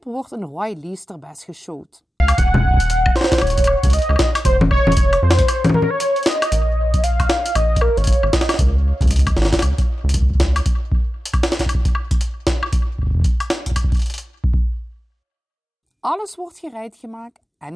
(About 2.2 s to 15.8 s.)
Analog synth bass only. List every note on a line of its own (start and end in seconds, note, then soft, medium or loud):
2.20 2.33 C#2 medium
2.38 3.11 D#1 loud
3.42 3.75 D#1 medium
3.83 3.99 C#2 loud
4.09 4.16 C#2 loud
4.45 4.79 F1 loud
4.87 5.18 F1 loud
5.23 5.42 F2 loud
6.52 7.24 A#1 loud
7.55 7.89 A#1 medium
7.97 8.13 G#1 loud
8.23 8.30 G#1 medium
8.59 8.92 C#2 loud
9.01 9.31 C#2 loud
9.36 9.56 G#1 loud
9.62 9.73 C#2 medium
10.04 10.61 C#2 medium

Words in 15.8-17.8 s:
Alles wordt gereid gemaakt en